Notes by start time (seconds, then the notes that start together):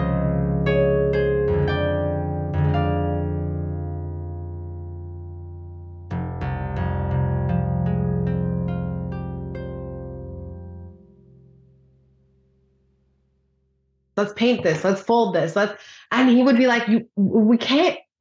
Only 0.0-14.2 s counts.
Already playing: C#2 C#3 F3 C4 G#4 C5 C#5 D#5 F5
0.66 G#4 C#5
1.13 G#4 C5
1.48 F2
1.53 D3
1.58 G#3
1.62 C4
1.68 D5 G5
2.53 F2
2.58 D3
2.64 G#3
2.69 C4
2.74 D5 F5
6.11 F1
6.41 C2
6.76 F2
7.11 C3
7.49 F3
7.86 G#3
8.27 C4
8.68 F4
9.12 G4
9.55 C5